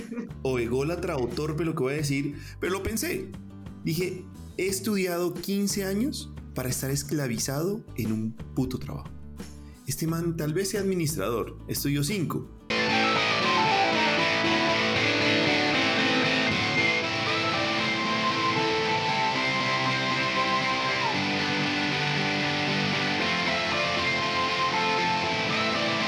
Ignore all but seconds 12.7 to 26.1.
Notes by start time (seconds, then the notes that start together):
Already playing: A2 E3
12.79 A5
12.89 A2 E3 G5
13.04 E5
13.14 A2 E3 D#5
13.32 D5
13.41 A2 F#3
13.45 C5
13.57 A4
13.65 A2 E3
13.71 G4
13.84 E4
13.92 A2 E3 D#4
14.06 D4
14.18 A2 E3 E4
14.44 A2 F#3
14.68 A2 E3
14.95 A2 E3 A5 D6
15.20 A2 E3 A5 D6
15.45 A2 F#3 A5 D6
15.72 A2 E3 G5 C6
15.98 A2 E3 G5 C6
16.23 A2 E3 G5 C6
16.47 A2 C6
16.52 F#3
16.77 A2 E3
17.02 A2 E3 A3 C4 E4
17.27 A2 E3 A3 C4 E4 E5
17.52 A2 E3 A3 C4 E4 D5
17.78 A2 E3 A3 C4 E4 C5
18.05 A2 E3 A3 C4 E4
18.30 A2 E3 A3 C4 E4
18.56 A2 E3 A3 C4 E4 A4
18.83 A2 E3 A3 C4 E4
19.08 C3 G3 C4 E4
19.35 C3 G3 C4 E4 C5
19.60 C3 G3 C4 E4
19.86 C3 G3 C4 E4 C5
20.11 C3 G3 C4 E4
20.36 C3 G3 C4 E4
20.61 C3 G3 C4 E4
20.88 C3 G3 C4 E4
21.14 G2 D3 G3 B3 D4
21.39 G2 D3 G3 B3 D4
21.66 G2 D3 G3 B3 D4
21.92 G2 D3 G3 B3 D4
22.16 G2 D3 G3 B3 D4
22.42 G2 D3 G3 B3 D4
22.68 G2 D3 G3 B3 D4
22.92 G2 D3 G3 B3 D4
23.20 F3 A3 C4 F4
23.46 F3 A3 C4 F4 E5
23.70 F3 A3 C4 F4 D5
23.96 F3 A3 C4 F4 C5
24.21 F3 A3 C4 F4
24.48 F3 A3 C4 F4
24.73 F3 A3 C4 F4 A4
24.98 F3 A3 C4 F4
25.23 A2 E3 A3 C4 E4
25.48 A2 E3 A3 C4 E4 E5
25.74 A2 E3 A3 C4 E4 D5
26.00 A2 E3 A3 C4 E4 C5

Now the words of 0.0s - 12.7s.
o ególatra o torpe lo que voy a decir, pero lo pensé. Dije, he estudiado 15 años para estar esclavizado en un puto trabajo. Este man tal vez sea administrador, estudió 5